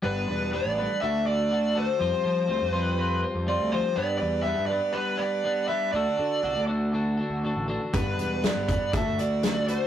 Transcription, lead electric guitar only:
0.03 0.49 B4 medium
0.53 1.01 D5 medium
1.01 1.25 E5 medium
1.26 1.77 D5 medium
1.77 2.70 C5 medium
2.70 3.21 B4 medium
3.48 3.74 D5 medium
3.72 3.95 C5 medium
3.96 4.17 D5 medium
4.18 4.42 D5 medium
4.43 4.66 E5 medium
4.66 4.95 D5 medium
4.93 5.20 B4 medium
5.17 5.67 D5 medium
5.68 5.92 E5 medium
5.92 6.64 D5 medium
7.94 8.45 B4 medium
8.45 8.91 D5 medium
8.95 9.19 E5 medium
9.20 9.65 D5 medium
9.69 9.87 C5 medium

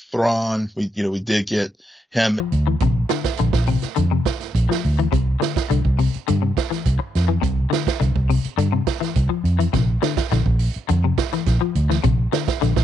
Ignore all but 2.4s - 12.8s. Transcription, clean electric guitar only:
2.40 2.56 F3 medium
2.67 2.75 E3 medium
2.82 2.99 C3 medium
3.10 3.27 D3 medium
3.39 3.56 D3 medium
3.68 3.85 C3 medium
3.96 4.05 D3 medium
4.11 4.28 C3 medium
4.69 4.86 F3 medium
4.99 5.07 E3 medium
5.12 5.29 C3 medium
5.40 5.57 D3 medium
5.70 5.87 D3 medium
5.99 6.16 C3 medium
6.28 6.36 D3 medium
6.42 6.59 C3 medium
6.70 6.88 E3 medium
6.99 muted clean electric guitar stroke medium
7.28 7.37 E3 medium
7.41 7.59 C3 medium
7.70 7.88 D3 medium
8.00 8.17 D3 medium
8.29 8.46 C3 medium
8.58 8.66 D3 medium
8.72 8.89 C3 medium
9.00 9.18 E3 medium
9.29 9.47 F3 medium
9.59 9.67 E3 medium
9.73 9.90 C3 medium
10.02 10.19 D3 medium
10.32 10.48 D3 medium
10.89 10.97 D3 medium
11.04 11.21 C3 medium
11.33 11.50 E3 medium
11.61 11.78 F3 medium
11.90 11.98 E3 medium
12.04 12.21 C3 loud
12.32 12.49 D3 medium
12.61 12.78 D3 medium

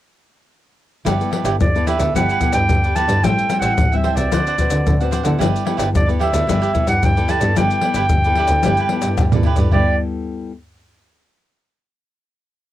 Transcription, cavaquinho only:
1.05 1.29 E4 medium
1.05 1.31 G4 medium
1.05 1.31 B4 medium
1.05 1.32 D5 medium
1.31 1.43 E4 soft
1.31 1.44 G4 soft
1.31 1.44 B4 medium
1.31 1.45 D5 medium
1.45 1.55 E4 medium
1.45 1.55 G4 medium
1.45 1.55 B4 medium
1.45 1.56 D5 medium
1.75 1.86 G4 soft
1.75 1.87 B4 soft
1.75 1.87 D5 soft
1.87 2.00 E4 medium
1.87 2.00 G4 medium
1.87 2.00 B4 medium
1.87 1.98 D5 medium
2.01 2.14 G4 soft
2.01 2.14 B4 soft
2.15 2.27 E4 medium
2.15 2.28 G4 medium
2.15 2.28 B4 medium
2.15 2.29 D5 medium
2.30 2.38 E4 medium
2.30 2.39 G4 medium
2.30 2.39 B4 medium
2.30 2.39 D5 medium
2.41 2.81 E4 soft
2.41 2.82 G4 soft
2.41 2.82 B4 soft
2.41 2.82 D5 soft
2.84 2.95 G4 soft
2.84 2.96 B4 soft
2.84 2.96 D5 soft
2.95 3.08 E4 medium
2.95 3.08 G4 medium
2.95 3.07 B4 medium
2.95 3.06 D5 medium
3.07 3.22 G4 soft
3.07 3.22 B4 soft
3.07 3.21 D5 medium
3.24 3.48 A4 medium
3.24 3.49 C5 medium
3.24 3.50 E5 medium
3.24 3.51 G5 medium
3.50 3.61 A4 soft
3.50 3.61 C5 soft
3.50 3.62 E5 soft
3.50 3.62 G5 medium
3.62 3.72 A4 medium
3.62 3.72 C5 medium
3.62 3.73 E5 medium
3.62 3.73 G5 medium
3.92 4.03 C5 soft
3.92 4.03 E5 soft
3.92 4.04 G5 soft
4.04 4.17 A4 medium
4.04 4.17 C5 medium
4.04 4.17 E5 medium
4.04 4.16 G5 medium
4.17 4.31 C5 soft
4.17 4.31 E5 soft
4.17 4.30 G5 soft
4.32 4.44 D4 medium
4.32 4.45 C5 medium
4.32 4.45 D5 medium
4.32 4.45 F#5 medium
4.47 4.55 D4 medium
4.47 4.55 C5 medium
4.47 4.55 D5 medium
4.47 4.56 F#5 medium
4.59 4.99 C5 soft
4.59 4.99 D5 soft
4.59 4.99 F#5 medium
5.01 5.11 C5 soft
5.01 5.12 D5 soft
5.01 5.12 F#5 soft
5.11 5.25 D4 medium
5.11 5.24 C5 medium
5.11 5.23 D5 medium
5.11 5.22 F#5 medium
5.23 5.38 C5 soft
5.23 5.38 D5 soft
5.23 5.37 F#5 medium
5.38 5.64 E4 medium
5.38 5.64 G4 medium
5.38 5.65 B4 medium
5.38 5.66 D5 medium
5.65 5.76 E4 soft
5.65 5.76 G4 medium
5.65 5.77 B4 medium
5.65 5.77 D5 soft
5.77 5.88 E4 medium
5.77 5.88 G4 medium
5.77 5.88 B4 medium
5.77 5.88 D5 medium
6.06 6.19 G4 soft
6.06 6.19 B4 soft
6.06 6.19 D5 soft
6.19 6.33 E4 medium
6.19 6.32 G4 medium
6.19 6.32 B4 medium
6.19 6.30 D5 medium
6.32 6.47 G4 soft
6.32 6.46 B4 soft
6.32 6.46 D5 medium
6.47 6.60 E4 medium
6.47 6.60 G4 medium
6.47 6.60 B4 medium
6.47 6.61 D5 medium
6.61 6.70 E4 medium
6.61 6.71 G4 medium
6.61 6.71 B4 medium
6.61 6.71 D5 medium
6.73 7.14 E4 soft
6.73 7.14 G4 soft
6.73 7.14 B4 medium
6.73 7.15 D5 medium
7.16 7.28 G4 soft
7.16 7.29 B4 soft
7.16 7.29 D5 soft
7.28 7.41 E4 medium
7.28 7.41 G4 medium
7.28 7.39 B4 medium
7.28 7.38 D5 medium
7.39 7.55 G4 soft
7.39 7.54 B4 soft
7.39 7.54 D5 soft
7.55 7.80 E4 medium
7.55 7.81 G4 medium
7.55 7.82 B4 medium
7.55 7.83 D5 medium
7.82 7.94 E4 soft
7.82 7.94 G4 medium
7.82 7.95 B4 medium
7.82 7.95 D5 medium
7.95 8.05 E4 medium
7.95 8.05 G4 medium
7.95 8.06 B4 medium
7.95 8.06 D5 medium
8.24 8.36 G4 soft
8.24 8.37 B4 soft
8.24 8.37 D5 soft
8.37 8.50 E4 medium
8.37 8.50 G4 medium
8.37 8.49 B4 medium
8.37 8.48 D5 medium
8.49 8.64 G4 soft
8.49 8.63 B4 soft
8.49 8.63 D5 medium
8.64 8.77 E4 medium
8.64 8.77 G4 medium
8.64 8.78 B4 medium
8.64 8.78 D5 medium
8.79 8.88 E4 medium
8.79 8.88 G4 medium
8.79 8.88 B4 medium
8.79 8.88 D5 medium
8.90 9.31 E4 soft
8.90 9.31 G4 soft
8.90 9.32 B4 soft
8.90 9.31 D5 medium
9.33 9.45 G4 soft
9.33 9.46 B4 soft
9.33 9.45 D5 soft
9.45 9.58 E4 medium
9.45 9.58 G4 medium
9.45 9.56 B4 medium
9.45 9.55 D5 medium
9.57 9.71 G4 soft
9.57 9.71 B4 soft
9.57 9.71 D5 soft
9.72 9.94 E4 medium
9.72 9.94 G4 medium
9.72 9.95 B4 medium
9.72 9.95 D5 medium

